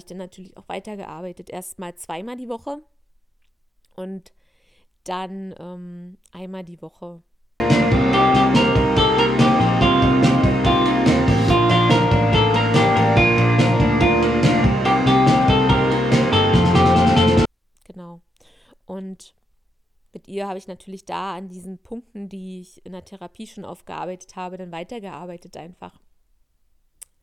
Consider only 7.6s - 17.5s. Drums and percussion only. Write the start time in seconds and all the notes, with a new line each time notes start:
7.70 snare, ride
7.91 kick, crash
8.13 ride
8.34 snare, ride
8.54 snare, ride
8.76 kick, ride
8.96 kick, ride
9.18 ride
9.39 snare, ride
9.61 ride
9.81 kick, ride
10.02 kick, ride
10.23 snare, ride
10.44 kick, ride
10.65 kick, ride
10.85 ride
11.06 snare, ride
11.28 kick, open hi-hat, ride
11.48 kick, hi-hat pedal, ride
11.69 snare, ride
11.90 snare, ride
12.11 kick, ride
12.33 kick, ride
12.54 ride
12.74 snare, ride
12.97 ride
13.17 kick, ride
13.38 ride
13.58 snare, ride
13.80 kick, ride
14.01 kick, ride
14.22 ride
14.43 snare, ride
14.64 kick, ride
14.85 ride
15.07 snare, ride
15.27 snare, ride
15.48 kick, ride
15.70 kick, ride
15.91 ride
16.12 snare, ride
16.33 ride
16.54 kick, snare
16.64 snare
16.74 snare
16.85 snare
16.95 snare
17.06 snare
17.16 snare
17.27 snare
17.37 kick, snare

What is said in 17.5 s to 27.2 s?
Genau. Und mit ihr habe ich natürlich da an diesen Punkten, die ich in der Therapie schon aufgearbeitet habe, dann weitergearbeitet einfach.